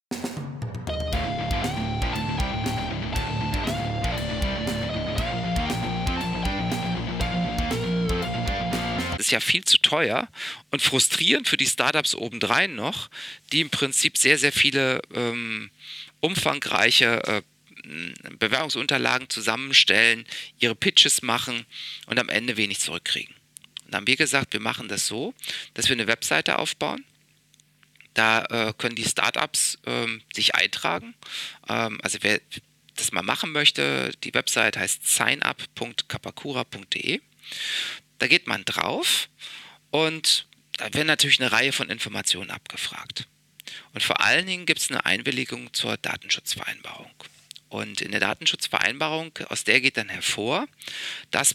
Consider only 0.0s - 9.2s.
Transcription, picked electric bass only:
1.13 D1
1.25 D1
1.39 D1
1.51 G1
1.63 D1
1.77 D1
2.02 A#1
2.13 D1
2.26 D1
2.40 C2
2.51 D1
2.64 D1
2.78 D1
2.90 D1
3.04 D1
3.16 D1
3.29 D1
3.41 D1
3.54 G1
3.67 D1
3.80 D1
4.04 A#1
4.20 D1
4.31 D1
4.42 C2
4.56 D1
4.70 D1
4.82 D1
4.94 D1
5.07 D1
5.18 A#1
5.32 A#1
5.45 A#1
5.57 D#2
5.72 A#1
5.85 A#1
6.07 F2
6.22 A#1
6.34 A#1
6.45 G2
6.59 A#1
6.72 A#1
6.84 A#1
6.96 A#1
7.08 A#1
7.21 A#1
7.33 A#1
7.45 A#1
7.58 D#2
7.70 A#1
7.84 A#1
8.10 F2
8.22 A#1
8.35 A#1
8.48 G2
8.60 A#1
8.72 A#1
8.97 F2

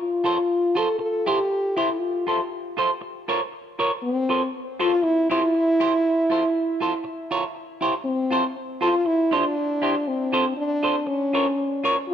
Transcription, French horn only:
0.00 F4
0.77 A4
1.00 A4
1.27 G4
1.78 E4
1.99 F4
4.02 C4
4.81 F4
5.03 E4
5.31 E4
8.05 C4
8.83 F4
9.06 E4
9.33 D4
10.08 C4
10.57 D4
11.07 C#4
12.07 F4

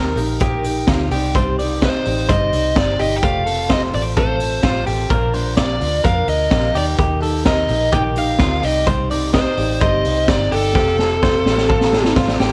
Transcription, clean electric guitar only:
Already playing: A#4
0.41 G4
0.88 F4
1.12 G4
1.35 C5
1.59 D5
1.82 D#5
2.29 C5
2.99 G4
3.23 G4
3.46 A4
3.70 C5
4.17 A4
4.63 F4
4.87 G4
5.10 A#4
5.34 C5
5.57 D5
6.04 A#4
6.75 G4
6.99 G4
7.22 A4
7.46 A#4
7.92 G4
8.40 F4
8.63 G4
8.87 C5
9.11 D5
9.34 D#5
9.81 C5
10.52 G4
10.75 G4
10.99 A4
11.23 C5
11.69 A4
12.16 F4
12.40 G4

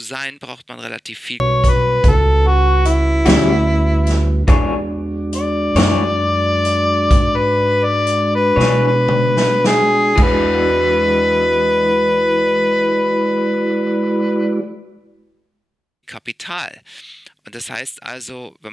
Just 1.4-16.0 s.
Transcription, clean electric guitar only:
3.25 A2 G3 C#4 F#4
4.48 E3 D4 G#4 C#5
5.76 E3 D4 G#4 C#5
8.56 E3 D4 G#4 C#5
10.16 E3 G#3
10.20 D4 F#4

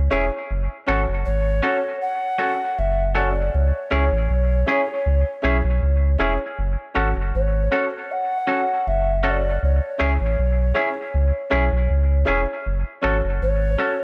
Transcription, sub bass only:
0.12 E1
0.51 F#1
0.89 G#1
1.08 F#1
1.27 G#1
2.79 F#1
3.54 C#2
3.92 C#2
4.12 A1
4.30 B1
5.06 C#2
5.44 B1
5.64 B1
5.82 C#2
6.20 E1
6.59 F#1
6.96 G#1
7.17 F#1
7.35 G#1
8.87 F#1
9.63 C#2
10.01 C#2
10.20 A1
10.39 B1
11.14 C#2
11.52 B1
11.72 B1
11.90 C#2
12.28 E1
12.66 F#1
13.04 G#1
13.24 F#1
13.42 G#1

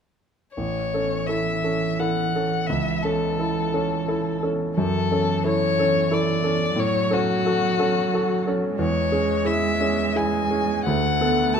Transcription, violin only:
0.55 C#5
1.27 E5
1.99 F#5
2.66 E5
3.03 A4
4.78 A4
5.46 C#5
6.14 D5
6.80 C#5
7.13 F#4
8.81 C#5
9.46 E5
10.17 G#5
10.84 F#5
11.54 A5

